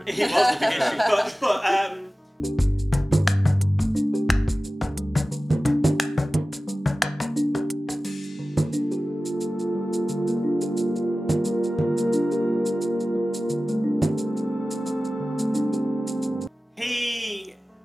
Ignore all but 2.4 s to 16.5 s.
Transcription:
2.43 kalimba G4, shaker
2.59 upright bass G1, kick, shaker
2.79 shaker
2.92 cajon bass, closed hi-hat
3.11 upright bass G2, low conga, shaker
3.27 kalimba G3, finger snap, shaker
3.45 cajon bass, shaker
3.61 kalimba D3, closed hi-hat
3.79 upright bass G1, kalimba A3, kick, cajon slap, shaker
3.95 kalimba D4, shaker
4.14 kalimba G4, shaker
4.29 upright bass G1, finger snap, kick, closed hi-hat
4.48 kick, shaker
4.64 shaker
4.81 upright bass D2, cajon slap, shaker
4.97 kalimba G3, closed hi-hat
5.15 cajon bass, cajon slap, shaker
5.31 kalimba D3, shaker
5.50 kalimba A#3, low conga, shaker
5.65 kalimba D4, cajon bass, closed hi-hat
5.84 kalimba G4, low conga, shaker
6.00 finger snap, shaker
6.18 cajon bass, shaker
6.34 closed hi-hat, low conga
6.53 cajon slap, shaker
6.68 kalimba G3, shaker
6.86 cajon bass, shaker
7.02 kalimba D3, finger snap, cajon slap, closed hi-hat
7.20 kalimba A#3, cajon slap, shaker
7.36 kalimba D4, shaker
7.55 kalimba G4, cajon slap, shaker
7.70 closed hi-hat
7.89 cajon slap, shaker
8.04 analog synth pad G3 A#3 F4 A4, kalimba G3, crash, shaker
8.23 shaker
8.39 kalimba D3
8.57 kalimba A#3, low conga, shaker
8.73 kalimba D4, shaker
8.91 kalimba G4, shaker
9.26 shaker
9.41 shaker
9.59 shaker
9.75 kalimba G3
9.93 shaker
10.09 kalimba D3, shaker
10.27 kalimba A#3, shaker
10.44 kalimba D4
10.61 kalimba G4, shaker
10.77 analog synth pad A#4, shaker
10.96 shaker
11.29 low conga, shaker
11.45 kalimba G3, shaker
11.64 shaker
11.79 kalimba D3, low conga
11.98 kalimba A#3, shaker
12.13 kalimba D4, shaker
12.31 kalimba G4, shaker
12.66 shaker
12.81 shaker
13.00 shaker
13.15 kalimba G3
13.34 shaker
13.49 kalimba D3, analog synth pad C4 A4, shaker
13.68 kalimba A3, shaker
13.84 kalimba D4
14.02 kalimba G4, low conga, shaker
14.18 shaker
14.37 shaker
14.71 shaker
14.86 kalimba G3, shaker
15.05 shaker
15.20 kalimba D3
15.39 kalimba A3, shaker
15.54 kalimba D4, shaker
15.72 kalimba G4, shaker
16.07 shaker
16.22 analog synth pad G2 E3 A#4, shaker
16.41 shaker

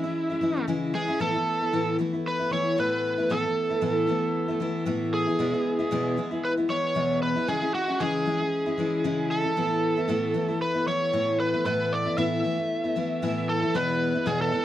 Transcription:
Already playing: electric slide guitar E4
0.04 steel-string acoustic guitar G#3 C#4 E4
0.30 steel-string acoustic guitar G#3 C#4 E4
0.41 steel-string acoustic guitar E3 G#3 C#4 E4
0.55 steel-string acoustic guitar G#3 C#4 E4
0.68 steel-string acoustic guitar C#3 E3 G#3 C#4 E4
0.94 steel-string acoustic guitar E3 G#3 C#4 E4, electric slide guitar G#4
1.08 steel-string acoustic guitar G#3 C#4 E4
1.20 steel-string acoustic guitar A2 E3 A3 B3 E4, electric slide guitar A4
1.34 steel-string acoustic guitar A3 B3 E4
1.61 steel-string acoustic guitar A3 B3 E4
1.73 steel-string acoustic guitar A2 E3 A3 B3 E4
1.99 steel-string acoustic guitar E3 A3 B3 E4
2.13 steel-string acoustic guitar A3 B3 E4
2.27 electric slide guitar B4
2.39 steel-string acoustic guitar A3 B3 E4
2.51 steel-string acoustic guitar E3 A3 B3 E4, electric slide guitar C#5
2.77 steel-string acoustic guitar A2 E3 A3 B3 E4, electric slide guitar B4
3.18 steel-string acoustic guitar A3 B3 E4
3.30 steel-string acoustic guitar A2 E3 A3 B3 E4, electric slide guitar A4
3.44 steel-string acoustic guitar A3 B3 E4
3.70 steel-string acoustic guitar A3 B3 E4
3.81 steel-string acoustic guitar A2 E3 A3 B3 E4
4.07 steel-string acoustic guitar E3 A3 B3 E4
4.48 steel-string acoustic guitar A3 B3 E4
4.60 steel-string acoustic guitar E3 A3 B3 E4
4.86 steel-string acoustic guitar A2 E3 A3 B3 E4
5.14 electric slide guitar G#4
5.27 steel-string acoustic guitar A3 B3 E4
5.39 steel-string acoustic guitar E2 B2 E3 G#3 B3 E4
5.53 steel-string acoustic guitar E3 G#3 B3 E4
5.79 steel-string acoustic guitar E3 G#3 B3 E4
5.91 steel-string acoustic guitar E2 B2 E3 G#3 B3 E4
6.17 steel-string acoustic guitar E3 G#3 B3 E4
6.31 steel-string acoustic guitar E3 G#3 B3 E4
6.45 electric slide guitar B4
6.57 steel-string acoustic guitar E3 G#3 B3 E4
6.69 steel-string acoustic guitar E3 G#3 B3 E4, electric slide guitar C#5
6.95 steel-string acoustic guitar E2 B2 E3 G#3 B3 E4
7.23 electric slide guitar B4
7.35 steel-string acoustic guitar E3 G#3 B3 E4
7.47 steel-string acoustic guitar C#3 E3 G#3 C#4 E4, electric slide guitar G#4
7.62 steel-string acoustic guitar G#3 C#4 E4
7.74 electric slide guitar F#4
7.88 steel-string acoustic guitar G#3 C#4 E4
8.00 steel-string acoustic guitar C#3 E3 G#3 C#4 E4, electric slide guitar G#4
8.26 steel-string acoustic guitar E3 G#3 C#4 E4
8.40 steel-string acoustic guitar G#3 C#4 E4
8.66 steel-string acoustic guitar G#3 C#4 E4
8.78 steel-string acoustic guitar E3 G#3 C#4 E4
9.04 steel-string acoustic guitar C#3 E3 G#3 C#4 E4
9.31 electric slide guitar A4
9.44 steel-string acoustic guitar G#3 C#4 E4
9.56 steel-string acoustic guitar A2 E3 A3 B3 E4
9.97 steel-string acoustic guitar A3 B3 E4
10.08 steel-string acoustic guitar A2 E3 A3 B3 E4
10.34 steel-string acoustic guitar E3 A3 B3 E4
10.48 steel-string acoustic guitar A3 B3 E4
10.62 electric slide guitar B4
10.74 steel-string acoustic guitar A3 B3 E4
10.86 steel-string acoustic guitar E3 A3 B3 E4, electric slide guitar C#5
11.13 steel-string acoustic guitar A2 E3 A3 B3 E4
11.40 electric slide guitar B4
11.53 steel-string acoustic guitar A3 B3 E4
11.65 steel-string acoustic guitar A2 E3 A3 B3 E4, electric slide guitar B4
11.93 electric slide guitar D5
12.05 steel-string acoustic guitar A3 B3 E4
12.17 steel-string acoustic guitar A2 E3 A3 B3 E4, electric slide guitar E5
12.43 steel-string acoustic guitar E3 A3 B3 E4
12.58 steel-string acoustic guitar A3 B3 E4
12.84 steel-string acoustic guitar A3 B3 E4
12.96 steel-string acoustic guitar E3 A3 B3 E4
13.22 steel-string acoustic guitar A2 E3 A3 B3 E4
13.49 electric slide guitar A4
13.62 steel-string acoustic guitar A3 B3 E4
13.74 steel-string acoustic guitar E2 B2 E3 G#3 B3 E4, electric slide guitar B4
14.14 steel-string acoustic guitar E3 G#3 B3 E4
14.26 steel-string acoustic guitar E2 B2 E3 G#3 B3 E4, electric slide guitar G#4
14.41 electric slide guitar A4
14.52 steel-string acoustic guitar E3 G#3 B3 E4

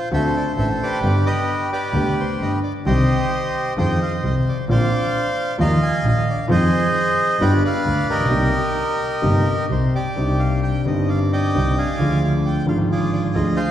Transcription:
0.11 double bass D2, grand piano D2 D3 A3 C4 F#4, bandoneon A4 C5 E5
0.37 bandoneon D5
0.56 double bass A1, grand piano A1 A2, bandoneon E5
0.83 bandoneon G4 B4 D5
1.01 double bass G1, grand piano G1 G2 D3 G3 B3 G4
1.26 bandoneon G4 B4 D#5
1.72 bandoneon G4 B4 D5
1.92 double bass D2, grand piano D2 D3 G3 B3 G4
2.20 bandoneon C5
2.39 double bass G1, grand piano G1 G2, bandoneon D#5
2.63 bandoneon D5
2.86 double bass C2, grand piano C2 C3 D#3 G3 C4 G4, bandoneon G4 C5 D#5
3.76 double bass F2, grand piano F2 D#3 F3 G#3 C4 F4, bandoneon C5 D#5 G5
4.02 bandoneon F5
4.23 grand piano C2 C3, double bass C2, bandoneon D#5
4.48 bandoneon D5
4.68 double bass A#1, grand piano A#1 A#2 D3 A#3 C4 F4, bandoneon C5 D5 F5
5.58 grand piano D#2 D#3 F3 A#3 F4, double bass D#2, bandoneon D#5 F5 A#5
5.83 bandoneon G#5
6.03 double bass A#1, grand piano A#1 A#2
6.08 bandoneon D#5
6.30 bandoneon D5
6.48 double bass F2, grand piano F2 D#3 F3 G#3 C4 F4, bandoneon G#4 C5
6.53 bandoneon D#5
7.39 double bass G1, grand piano G1 G2 D3 G3 B3 F4, bandoneon B4 D5 G5
7.65 bandoneon B4 D5 F5
7.84 double bass D2, grand piano D2 D3
8.08 double bass A#1, bandoneon G4 A#4
8.12 grand piano A1, bandoneon D#5
8.20 grand piano A#1
8.25 grand piano B1
8.30 grand piano C2 C3 G3 A#3 D#4, double bass C2
9.22 grand piano G1 G2 C3 G3 A#3 D#4, double bass G1
9.69 double bass C2, grand piano C2 C3, bandoneon C5
9.95 bandoneon G4 D5
10.15 double bass C2, grand piano C2 C3 G3 C4 D4 D#4
10.39 bandoneon F5
10.63 bandoneon G5
10.83 double bass G1, grand piano G1 G2 G3 C4 D4, bandoneon D#5
10.88 grand piano D#4
11.09 bandoneon D5 F5
11.32 bandoneon D5 D#5 G5
11.53 double bass C2, grand piano C2 C3 D3 G3 C4 D#4
11.77 bandoneon D5 F5 G#5
11.98 double bass D2, grand piano D2 D3 F3 G#3 F4
12.24 bandoneon F5
12.46 bandoneon G5
12.65 double bass G#1, grand piano G#1 G#2 D3 F3 G#3 F4, bandoneon F5
12.92 bandoneon F4 G#4 D5
13.12 bandoneon D5
13.34 double bass D2, grand piano D2 D3 F3 G#3 F4, bandoneon D#5
13.56 bandoneon G#4 C5 F5

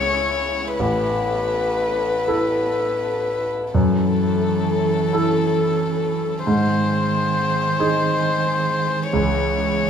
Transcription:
Already playing: grand piano C#2 E4 G#4, string section C#4 E4 G#4, violin C#5
0.78 grand piano A1, string section B3 A4, violin B4
2.28 grand piano E4 A4
3.74 grand piano F#2, cello E3, string section C#4 E4 A4, violin A4
5.13 grand piano E4 A4
6.45 grand piano G#2, cello D#3, string section C4 D#4 G#4, violin C5
7.80 grand piano D#4 G#4
9.13 grand piano C#2, cello E3, string section C#4 E4, violin C#5

